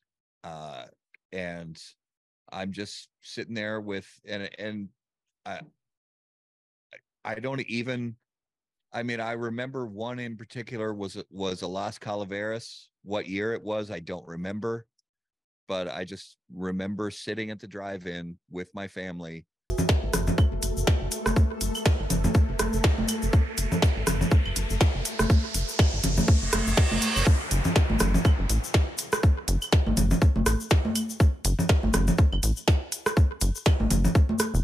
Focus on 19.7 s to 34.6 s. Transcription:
Already playing: synth texture A3 A4, ambient pad F#4 B4 E5, riser
19.78 low conga, shaker
19.89 kick, snare, shaker
20.03 analog synth bass G#1
20.13 analog synth bass F#1, cross-stick, open hi-hat, low conga, shaker
20.27 low conga, shaker
20.38 kick, claves, shaker
20.52 analog synth bass F#1
20.62 analog synth bass F#1, open hi-hat, shaker
20.77 analog synth bass F#1, shaker
20.87 kick, snare, shaker
21.01 analog synth bass F#1
21.12 open hi-hat, shaker
21.26 analog synth bass F#1, cross-stick, high conga, shaker
21.36 kick, shaker
21.61 analog synth bass F#1, open hi-hat, shaker
21.75 claves, shaker
21.86 kick, snare, shaker
22.00 analog synth bass G#1
22.10 analog synth bass F#1, open hi-hat, low conga, shaker
22.24 high conga, low conga, shaker
22.34 kick, shaker
22.49 analog synth bass F#1
22.59 analog synth bass F#1, cross-stick, open hi-hat, high conga, shaker
22.73 analog synth bass F#1, shaker
22.83 kick, snare, shaker
22.98 analog synth bass F#1, high conga
23.08 open hi-hat, claves, shaker
23.22 analog synth bass F#1, shaker
23.33 kick, shaker
23.58 analog synth bass F#1, open hi-hat, shaker
23.72 low conga, shaker
23.82 kick, snare, shaker
23.96 analog synth bass G#1
24.07 analog synth bass F#1, cross-stick, open hi-hat, low conga, shaker
24.21 low conga, shaker
24.31 kick, shaker
24.46 analog synth bass F#1, claves
24.56 analog synth bass F#1, open hi-hat, shaker
24.70 analog synth bass F#1, shaker
24.81 kick, snare, shaker
24.95 analog synth bass F#1
25.05 open hi-hat, shaker
25.19 analog synth bass F#1, cross-stick, high conga, shaker
25.30 kick, shaker
25.54 analog synth bass F#1, open hi-hat, shaker
25.69 shaker
25.79 kick, snare, claves, shaker
25.93 analog synth bass G#1
26.04 analog synth bass F#1, open hi-hat, low conga, shaker
26.17 high conga, low conga, shaker
26.28 kick, reverse cymbal, shaker
26.42 analog synth bass F#1
26.52 analog synth bass F#1, cross-stick, open hi-hat, high conga, shaker
26.67 analog synth bass F#1, shaker
26.77 kick, snare, shaker
26.91 analog synth bass F#1, high conga
27.02 open hi-hat, shaker
27.16 analog synth bass F#1, claves, shaker
27.27 kick, downlifter, shaker
27.51 analog synth bass F#1, open hi-hat, shaker
27.64 low conga, shaker
27.76 kick, snare, shaker
27.90 analog synth bass G#1, high conga
27.99 analog synth bass F#1, cross-stick, open hi-hat, low conga, shaker
28.14 low conga, shaker
28.25 kick, claves, shaker
28.39 analog synth bass F#1
28.49 analog synth bass A1, open hi-hat, shaker
28.64 shaker
28.74 kick, snare, shaker
28.98 open hi-hat, shaker
29.12 cross-stick, shaker
29.23 kick, shaker
29.48 analog synth bass F#1, open hi-hat, shaker
29.62 claves, shaker
29.72 kick, snare, shaker
29.86 analog synth bass G#1, high conga
29.97 analog synth bass F#1, open hi-hat, low conga, shaker
30.11 low conga, shaker
30.22 kick, shaker
30.36 analog synth bass F#1, high conga
30.46 analog synth bass A1, cross-stick, open hi-hat, shaker
30.60 shaker
30.70 kick, snare, shaker
30.85 high conga
30.95 open hi-hat, claves, shaker
31.10 shaker
31.20 kick, shaker
31.45 analog synth bass F#1, open hi-hat, shaker
31.59 low conga, shaker
31.69 kick, snare, shaker
31.83 analog synth bass G#1, high conga
31.94 analog synth bass F#1, cross-stick, open hi-hat, low conga, shaker
32.07 low conga, shaker
32.18 kick, shaker
32.32 analog synth bass F#1, claves
32.43 analog synth bass A1, open hi-hat, shaker
32.57 shaker
32.68 kick, snare, shaker
32.92 open hi-hat, shaker
33.06 cross-stick, shaker
33.17 kick, shaker
33.41 analog synth bass F#1, open hi-hat, shaker
33.55 shaker
33.66 kick, snare, claves, shaker
33.80 analog synth bass G#1, high conga
33.91 analog synth bass F#1, open hi-hat, low conga, shaker
34.05 low conga, shaker
34.15 kick, shaker
34.29 high conga
34.39 cross-stick, open hi-hat, shaker
34.54 analog synth bass E1, shaker

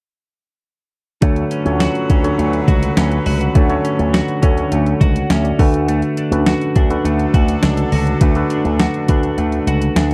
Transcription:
1.21 slap bass D2, tine electric piano D3 D4 F#4 A4 C#5, horn section D3 F#3 B4, clean electric guitar A3, kick, closed hi-hat
1.36 closed hi-hat
1.51 clean electric guitar C#4, closed hi-hat
1.65 slap bass D2, tine electric piano C#4 F4 A4 C#5, closed hi-hat
1.72 tine electric piano F#4
1.80 clean electric guitar F#4, snare, closed hi-hat
1.95 closed hi-hat
2.10 slap bass D2, clean electric guitar C#4, kick, closed hi-hat
2.23 tine electric piano D3 F#4 A4 C#5, closed hi-hat
2.38 slap bass D2, clean electric guitar A3, closed hi-hat
2.53 closed hi-hat
2.68 slap bass C#2, clean electric guitar F#4, kick, closed hi-hat
2.83 closed hi-hat
2.97 slap bass D2, clean electric guitar C#4, snare, closed hi-hat
3.12 closed hi-hat
3.26 slap bass C#2, clean electric guitar F#4, open hi-hat
3.41 closed hi-hat
3.55 slap bass D2, tine electric piano D3 D4 F#4 A4 C#5, clean electric guitar A3, kick, closed hi-hat
3.69 tine electric piano C#4 F#4 A4 C#5, closed hi-hat
3.84 clean electric guitar C#4, closed hi-hat
3.99 slap bass D2, closed hi-hat
4.13 clean electric guitar F#4, snare, closed hi-hat
4.28 closed hi-hat
4.42 slap bass D2, tine electric piano D3 F#4 A4 C#5, clean electric guitar C#4, kick, closed hi-hat
4.58 closed hi-hat
4.71 slap bass D2, clean electric guitar A3, closed hi-hat
4.86 closed hi-hat
5.01 slap bass C#2, clean electric guitar F#4, tine electric piano F#5, kick, closed hi-hat
5.16 closed hi-hat
5.30 slap bass D2, clean electric guitar C#4, tine electric piano E5, snare, closed hi-hat
5.44 tine electric piano D5, closed hi-hat
5.59 slap bass D2, tine electric piano D3 D4 F#4 A4 B4, clean electric guitar A3, kick, open hi-hat
5.74 closed hi-hat
5.88 clean electric guitar A3, closed hi-hat
6.02 closed hi-hat
6.17 clean electric guitar D4, closed hi-hat
6.31 slap bass D2, tine electric piano C#4 F#4 A4 B4, closed hi-hat
6.38 tine electric piano D4
6.46 clean electric guitar F#4, snare, closed hi-hat
6.61 closed hi-hat
6.76 slap bass D2, horn section F#3 D4 A4, clean electric guitar D4, kick, closed hi-hat
6.90 tine electric piano D4 F#4 A4 B4, closed hi-hat
7.04 slap bass D2, clean electric guitar A3, closed hi-hat
7.19 closed hi-hat
7.34 slap bass D2, clean electric guitar F#4, kick, closed hi-hat
7.48 closed hi-hat
7.63 slap bass C#2, clean electric guitar D4, snare, closed hi-hat
7.77 closed hi-hat
7.92 slap bass C#2, tine electric piano D3, clean electric guitar F#4, open hi-hat
8.07 closed hi-hat
8.21 slap bass D2, clean electric guitar A3, tine electric piano D4 F#4 A4 B4, kick, closed hi-hat
8.35 tine electric piano D4 F#4 A4 B4, closed hi-hat
8.50 clean electric guitar D4, closed hi-hat
8.65 slap bass D2, closed hi-hat
8.80 clean electric guitar F#4, snare, closed hi-hat
8.94 closed hi-hat
9.08 slap bass D2, tine electric piano D4 F#4 A4 B4, clean electric guitar D4, kick, closed hi-hat
9.23 closed hi-hat
9.37 slap bass D2, clean electric guitar A3, closed hi-hat
9.52 closed hi-hat
9.67 slap bass C#2, clean electric guitar F#4, closed hi-hat
9.82 closed hi-hat
9.96 slap bass D2, clean electric guitar D4, snare, closed hi-hat

